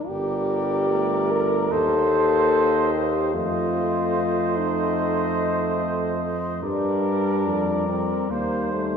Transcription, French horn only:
0.08 G4
1.30 A#4
1.72 A4
2.93 G4
3.34 F4
4.57 D#4
6.64 D4
7.89 C4
8.30 A#3
8.73 A3

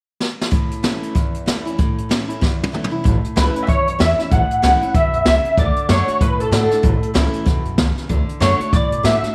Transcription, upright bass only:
3.06 A1
3.36 C#2
3.55 muted upright bass stroke
3.87 F#2
4.00 E2
4.19 muted upright bass stroke
4.31 A1
4.50 muted upright bass stroke
4.63 C#2
4.81 muted upright bass stroke
4.94 E2
5.13 F#2
5.26 C#2
5.45 muted upright bass stroke
5.58 D2
5.89 F#2
6.08 muted upright bass stroke
6.21 A2
6.39 B2
6.51 A2
6.70 muted upright bass stroke
6.84 A1
7.02 muted upright bass stroke
7.15 C#2
7.34 muted upright bass stroke
7.46 E2
7.65 F#2
7.78 C#2
7.96 muted upright bass stroke
8.10 D2
8.28 muted upright bass stroke
8.41 F#2
8.60 muted upright bass stroke
8.73 A2
8.91 B2
9.04 A2
9.22 muted upright bass stroke

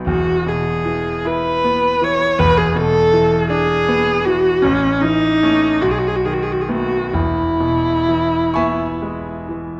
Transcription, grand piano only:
Already playing: B1 F#3 B3 D#4
0.06 E1 E2
0.46 B2
0.85 E3
1.25 E4
1.65 B3
2.02 E3
2.39 E1 E2
2.75 B2
3.13 E3
3.50 D4
3.89 B3
4.27 E3
4.64 A1
5.03 E3
5.43 A3 C#4
5.82 B1
6.26 D#3
6.68 A3 B3
7.13 E1 E2
7.60 B2
8.09 E3
8.54 B3 E5 G#5 C#6
9.02 G#3
9.49 E3

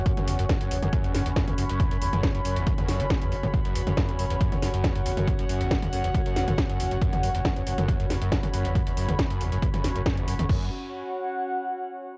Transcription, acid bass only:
0.06 F#2
0.17 F#2
0.28 E2
0.39 F#2
0.49 E2
0.61 F#2
0.71 E2
0.82 F#2
0.93 F#2
1.04 E2
1.14 F#2
1.26 E2
1.36 F#2
1.48 E2
1.58 F#2
1.70 F#2
1.80 E2
1.91 F#2
2.02 E2
2.13 F#2
2.23 E2
2.35 F#2
2.45 F#2
2.56 E2
2.67 F#2
2.78 E2
2.88 F#2
3.00 E3
3.10 A2
3.22 E2
3.32 F#3
3.43 A2
3.54 E2
3.65 F#2
3.75 E2
3.87 F#2
3.97 F#2
4.09 E2
4.19 F#2
4.30 E2
4.41 F#2
4.52 E2
4.62 F#2
4.74 F#2
4.84 E2
4.96 F#2
5.06 E2
5.17 F#2
5.39 F#2
5.49 F#2
5.61 E2
5.71 F#2
5.82 E2
5.93 F#2
6.04 E2
6.15 F#2
6.26 F#2
6.36 E2
6.48 F#2
6.58 E2
6.69 F#2
6.80 E2
6.91 F#2
7.01 F#2
7.13 E2
7.23 F#2
7.35 E2
7.45 F#2
7.56 E2
7.67 F#2
7.78 F#2
7.88 E2
8.00 F#2
8.10 E2
8.22 F#2
8.32 E2
8.43 F#2
8.54 F#2
8.65 E2
8.75 F#2
8.87 E2
8.97 F#2
9.09 E2
9.19 F#2
9.30 F#2
9.41 E2
9.52 F#2
9.62 E2
9.74 F#2
9.84 E2
9.95 F#2
10.06 F#2
10.17 E2
10.28 F#2
10.39 E2
10.49 F#2

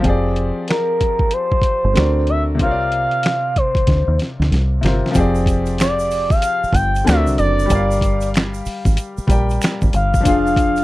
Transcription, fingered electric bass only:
0.05 F1
1.62 muted fingered electric bass stroke
1.84 G1
1.97 D2
2.60 C2
3.88 D2
4.08 D#2
4.40 D2
4.51 C2
4.83 G1
5.16 F1
6.63 muted fingered electric bass stroke
6.73 G1
7.08 D2
7.27 C2
7.39 F#1
7.71 G1
8.66 muted fingered electric bass stroke
8.86 G#1
9.18 muted fingered electric bass stroke
9.29 A#1
9.83 G#1
9.94 G1
10.26 F1

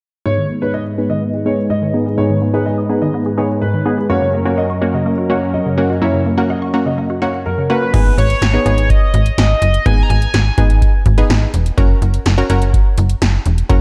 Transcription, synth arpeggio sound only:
0.26 G#2
0.38 D#3
0.50 B3
0.62 G#4
0.74 G#5
0.86 D#6
1.10 D#3
1.22 B3
1.34 G#4
1.46 G#5
1.70 G#2
1.82 D#3
1.94 B3
2.06 G#4
2.18 G#2
2.30 D#3
2.42 B3
2.54 G#4
2.66 G#5
2.78 D#6
3.02 D#3
3.14 B3
3.26 G#4
3.38 G#5
3.62 G#2
3.74 D#3
3.86 B3
3.98 G#4
4.10 F#2
4.22 C#3
4.34 A#3
4.46 F#4
4.58 F#5
4.70 C#6
4.94 C#3
5.06 A#3
5.18 F#4
5.30 F#5
5.54 F#2
5.66 C#3
5.78 A#3
5.90 F#4
6.02 F#2
6.14 C#3
6.26 A#3
6.38 F#4
6.50 F#5
6.62 C#6
6.86 C#3
6.98 A#3
7.10 F#4
7.22 F#5
7.46 F#2
7.58 C#3
7.70 A#3
7.82 F#4

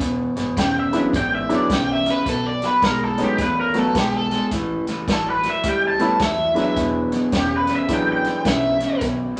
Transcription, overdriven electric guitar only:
0.60 G5
0.80 E5
1.17 G5
1.35 E5
1.55 D5
1.73 G5
1.93 E5
2.11 B4
2.29 A4
2.47 D5
2.65 B4
2.85 A#4
3.05 A4
3.24 G4
3.42 B4
3.61 A#4
3.79 A4
3.99 G4
4.17 A4
5.12 A4
5.30 B4
5.50 E5
5.69 G5
5.88 A5
6.24 E5
7.37 G4
7.57 B4
7.76 E5
7.94 G5
8.13 G5
8.49 E5

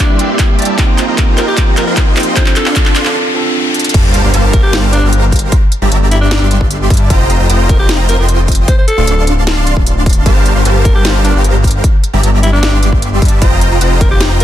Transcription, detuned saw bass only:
0.09 G1
0.58 G1
0.78 F1
1.18 F1
2.66 D1
3.94 G1
4.24 G1
4.34 G1
5.03 G1
5.82 G1
5.92 G1
6.41 G1
6.90 G2
7.10 F1
7.40 F1
7.49 F1
8.19 F1
8.98 D1
9.07 D1
9.57 D1
9.77 D1
10.26 G1
10.56 G1
10.65 G1
11.35 G1
12.14 G1
12.23 G1
12.73 G1
13.22 G2
13.42 F1
13.71 F1
13.81 F1

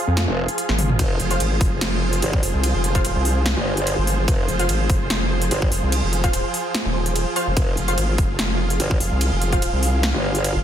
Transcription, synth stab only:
Already playing: F4 C5 F5
1.31 F4 C5 F5
2.95 F4 C5 F5
4.59 F4 C5 F5
6.24 F4 C5 F5
7.36 F4 C5 F5
7.88 F4 C5 F5
9.53 F4 C5 F5

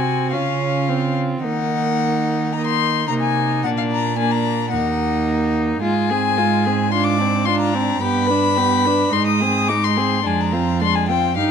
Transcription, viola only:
Already playing: C4
0.33 C#4
0.89 C4
1.44 A#3
2.55 A#3
3.10 A#3
3.66 A#3
4.19 A#3
4.73 A#3
5.83 G#3
6.10 C4
6.38 G#3
6.67 C4
6.93 D4
7.21 C4
7.48 D4
7.74 C4
8.03 B3
8.30 D4
8.57 B3
8.86 D4
9.15 G#3
9.42 C4
9.69 G#3
9.98 C4
10.25 G#3
10.53 C4
10.81 G#3
11.09 C4
11.38 D#4

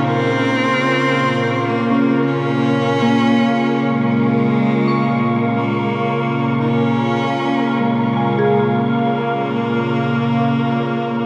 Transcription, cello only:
0.02 C4
1.69 A#3
2.23 C#4
3.90 G#3
5.57 A#3
6.60 D#4
6.68 C#4
7.79 G#3
8.90 A#3

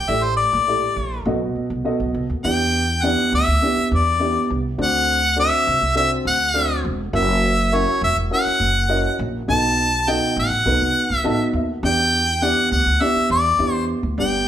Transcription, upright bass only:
0.09 A1
0.53 A#1
0.96 A#1
1.25 B1
1.56 muted upright bass stroke
1.70 C2
2.00 B1
2.14 C2
2.30 D#2
2.44 E2
3.32 D2
3.48 D2
3.77 muted upright bass stroke
3.91 E2
4.50 C2
4.78 D2
5.67 C2
5.81 C2
6.25 D2
6.85 E1
7.13 F#1
8.01 E1
8.17 E1
8.46 muted upright bass stroke
8.60 F#1
9.19 A#1
9.48 B1
10.36 A1
10.50 A1
10.66 B1
10.80 C2
11.10 B1
11.25 A1
11.53 D#2
11.83 E2
12.72 D2
12.86 D2
13.15 muted upright bass stroke
13.30 E2
13.59 E2
14.03 D2
14.18 G1

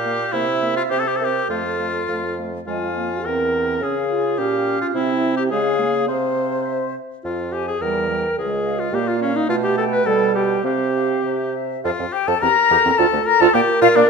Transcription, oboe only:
Already playing: G4
0.32 E4
0.76 F4
0.90 G4
0.99 A4
1.08 G4
1.16 A4
1.24 G4
1.50 F4
2.67 F4
3.26 A#4
3.83 G#4
4.38 G4
4.81 F4
4.95 E4
5.37 G4
5.51 G#4
6.08 C5
7.24 F4
7.52 G4
7.68 G#4
7.82 A#4
8.39 G#4
8.80 F4
8.94 G4
9.08 F4
9.22 C#4
9.36 D#4
9.50 F4
9.64 G4
9.78 A4
9.91 B4
10.06 A4
10.35 G4
10.66 G4
11.85 F4
12.13 G4
12.27 A4
12.42 A#4
12.98 A4
13.26 A#4
13.40 A4
13.54 G4
13.81 F4
13.96 D4

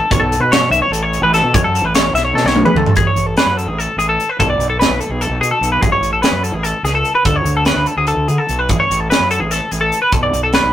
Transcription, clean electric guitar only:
Already playing: A4
0.11 C#5
0.20 A4
0.41 B4
0.52 C#5
0.71 E5
0.82 C#5
0.92 A4
1.03 C#5
1.23 B4
1.34 A4
1.54 C#5
1.64 A4
1.85 B4
1.95 C#5
2.15 E5
2.25 C#5
2.35 A4
2.46 C#5
2.65 B4
2.77 A4
2.97 G#4
3.07 C#5
3.27 A4
3.38 B4
3.57 A4
3.68 G#4
3.79 A4
3.99 G#4
4.09 A4
4.29 B4
4.40 A4
4.50 D5
4.70 A4
4.80 B4
5.00 A4
5.10 G#4
5.21 A4
5.41 G#4
5.51 A4
5.72 B4
5.81 G#4
5.92 C#5
6.13 A4
6.22 B4
6.43 A4
6.54 G#4
6.63 A4
6.85 G#4
6.95 A4
7.15 B4
7.26 A4
7.36 C#5
7.57 A4
7.66 B4
7.87 A4
7.98 G#4
8.08 A4
8.28 G#4
8.38 A4
8.59 B4
8.70 G#4
8.80 C#5
9.00 A4
9.10 B4
9.31 A4
9.40 G#4
9.51 A4
9.71 G#4
9.81 A4
10.02 B4
10.13 A4
10.23 D5
10.43 A4
10.55 B4

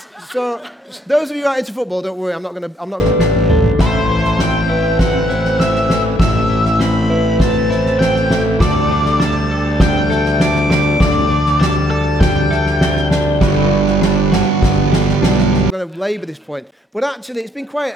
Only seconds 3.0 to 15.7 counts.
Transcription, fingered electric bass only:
3.19 A1
3.79 A1
6.19 A1
8.60 D2
11.00 D2
13.41 G1
14.62 G1
15.22 B1

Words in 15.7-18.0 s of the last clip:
going to labour this point. But actually, it's been quiet.